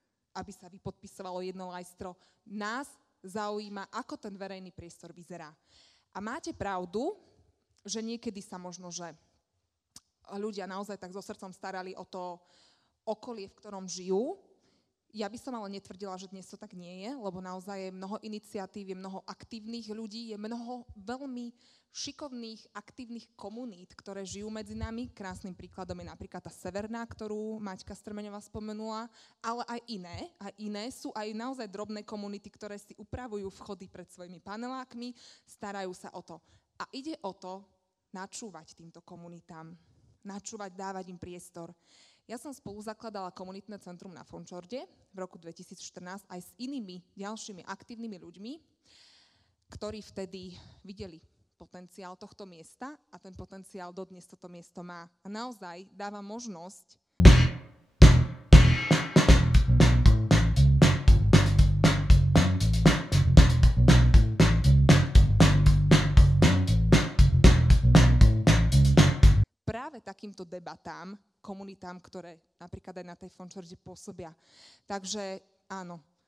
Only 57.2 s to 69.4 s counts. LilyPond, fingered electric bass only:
\new Staff \with { instrumentName = "Fingered electric bass" } { \clef bass \time 4/4 \key a \mixolydian \tempo 4 = 118 e,,8 r4 e,,8 r8 e,,8 r4 | e,,8. b,,16 b,,8 a,8 a,,8 cis,8 fis,,16 r16 g,,16 gis,,16 | g,,4. fis,,8 fis,8 a,,8. r16 fis,,16 f,,16 | e,,8. b,,16 b,,8 a,8 a,,8 cis,8 fis,,16 r16 g,,16 gis,,16 |
g,,4. fis,,8 fis,8 a,,8. r16 fis,,16 f,,16 | e,,8. b,,16 b,,8 a,8 a,,8 cis,8 fis,,16 r16 g,,16 gis,,16 | }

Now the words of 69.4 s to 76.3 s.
práve takýmto debatám komunitám, ktoré napríklad aj na tej Fončorde pôsobia. Takže áno,